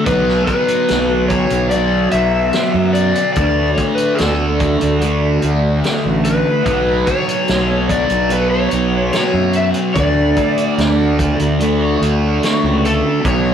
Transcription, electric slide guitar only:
0.06 B4
0.46 B4
1.28 C#5
1.70 D5
2.12 E5
2.93 D5
3.33 D5
3.74 C#5
3.95 B4
4.15 A4
6.25 B4
7.07 C#5
7.90 D5
8.32 B4
8.50 C#5
9.13 C#5
9.56 E5
9.94 D5
11.80 C#5
12.86 A4
13.28 C#5

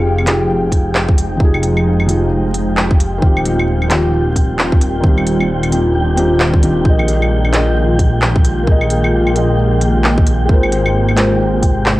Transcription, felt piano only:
Already playing: F3 D#4 G4 G#4
0.25 F3 D#4 G4 G#4
1.37 F3 D#4
1.42 G4 G#4
2.06 F3 D#4 G4
2.11 G#4
3.18 D#3 C4
3.23 F4 G4
3.88 D#3 C4 F4
3.92 G4
5.00 D#3 C4
5.06 F4 G4
5.70 D#3 C4 F4
5.74 G4
6.15 D#3 C4 F4 G4
6.60 D#3 C4 F4
6.64 G4
6.81 A#3 G#4
6.90 D#5
7.52 A#3 G#4 D#5
8.63 A#3 G#4
8.71 D#5
9.33 A#3 G#4
9.38 D#5
10.46 G#3 F4
10.51 A#4 C5
11.15 G#3 F4 A#4
11.19 C5

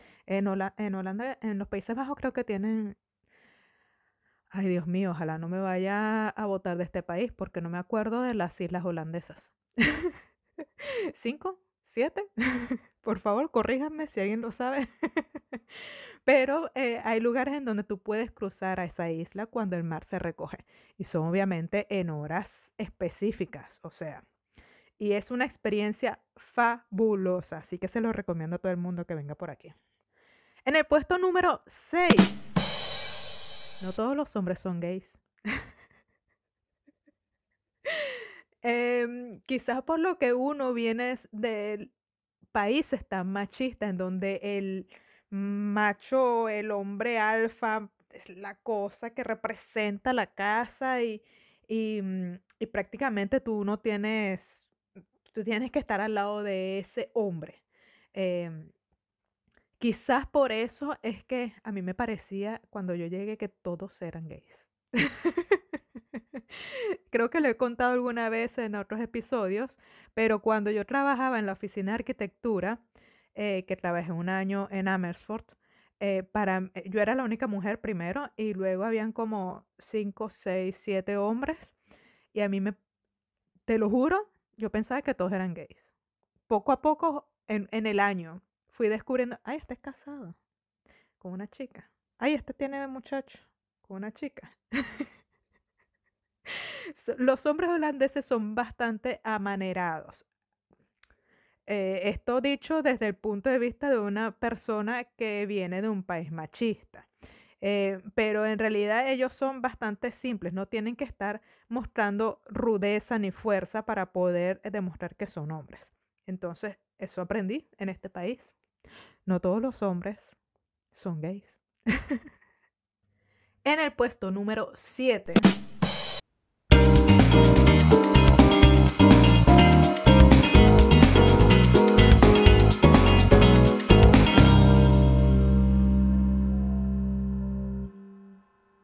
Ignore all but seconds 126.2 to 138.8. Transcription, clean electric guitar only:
126.72 G3 D4 D#4 A#4
126.85 muted clean electric guitar stroke
126.95 muted clean electric guitar stroke
127.08 D4 D#4 A#4
127.19 muted clean electric guitar stroke
127.31 D4 D#4 A#4
127.56 muted clean electric guitar stroke
127.67 G3 D4 D#4 A#4
127.80 muted clean electric guitar stroke
127.91 muted clean electric guitar stroke
128.14 G3 D4 D#4 A#4
128.27 muted clean electric guitar stroke
128.38 muted clean electric guitar stroke
128.51 D4 D#4 A#4
128.62 G3 D4 D#4 A#4
128.75 muted clean electric guitar stroke
128.86 muted clean electric guitar stroke
128.99 D4 D#4 A#4
129.11 muted clean electric guitar stroke
129.24 D4 D#4 A#4
129.48 muted clean electric guitar stroke
129.58 G3 D4 D#4 A#4
129.71 muted clean electric guitar stroke
129.82 muted clean electric guitar stroke
130.06 G3 D4 D#4 A#4
130.19 muted clean electric guitar stroke
130.31 muted clean electric guitar stroke
130.43 D4 D#4 A#4
130.54 F#3 B3 D#4 A#4
130.67 muted clean electric guitar stroke
130.79 muted clean electric guitar stroke
130.91 B3 D#4 A#4
131.02 muted clean electric guitar stroke
131.16 B3 D#4 A#4
131.40 muted clean electric guitar stroke
131.50 F#3 B3 D#4 A#4
131.63 muted clean electric guitar stroke
131.74 muted clean electric guitar stroke
131.98 F#3 B3 D#4 A#4
132.12 muted clean electric guitar stroke
132.22 muted clean electric guitar stroke
132.35 B3 D#4 A#4
132.46 F#3 B3 D#4 A#4
132.60 muted clean electric guitar stroke
132.70 muted clean electric guitar stroke
132.83 B3 D#4 A#4
132.93 muted clean electric guitar stroke
133.06 B3 D#4 A#4
133.31 muted clean electric guitar stroke
133.41 F#3 B3 D#4 A#4
133.55 muted clean electric guitar stroke
133.65 muted clean electric guitar stroke
133.89 F#3 B3 D#4 A#4
134.03 muted clean electric guitar stroke
134.13 muted clean electric guitar stroke
134.27 B3 D#4 A#4
134.34 G3
134.45 A#4

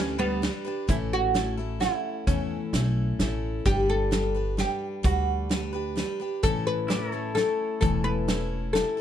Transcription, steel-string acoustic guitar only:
Already playing: G3 D4
0.00 G4 B4
0.18 D4 G4 B4
0.42 G3 D4 G4 B4
0.65 D4 G4 B4
0.88 A2 E3 A3 C#4 E4 A4
1.34 A3 C#4 E4 A4
1.57 A3 C#4 E4 A4
1.80 A3 C#4 E4 A4
2.28 A2 E3 A3 C#4 E4 A4
2.73 A3 C#4 E4 A4
3.20 A3 C#4 E4 A4
3.65 G3 D4 G4 B4
4.11 G3 D4 G4 B4
4.34 D4 G4 B4
4.57 G3 D4 G4 B4
5.03 G3 D4 B4
5.49 G3 D4 G4 B4
5.73 D4 G4 B4
5.96 G3 D4 G4 B4
6.20 D4 G4 B4
6.43 A2 E3 A3 C#4 E4 A4
6.88 A3 C#4 E4 A4
7.12 A3 C#4 E4 A4
7.35 A3 C#4 E4 A4
7.81 A2 E3 A3 C#4 E4 A4
8.28 A3 C#4 E4 A4
8.74 A3 C#4 E4 A4
8.97 A4

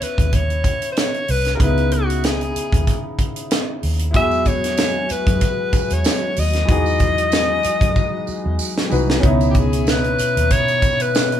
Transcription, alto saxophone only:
0.03 B4
0.35 C#5
0.92 C5
0.99 C#5
1.31 B4
1.55 A#4
1.62 B4
1.93 F#4
2.25 G#4
4.16 E5
4.47 C#5
5.12 B4
5.93 C#5
6.39 D#5
9.50 G4
9.57 G#4
9.89 B4
10.52 C#5
11.02 B4

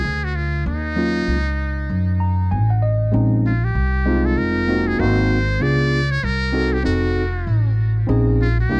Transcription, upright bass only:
0.04 D2
0.66 D#2
1.28 C#2
1.90 F#2
2.52 A1
3.14 A#1
3.75 C2
4.38 F1
4.99 G#1
5.61 C#2
6.23 C2
6.85 F1
7.47 A1
8.09 A#1
8.70 C2

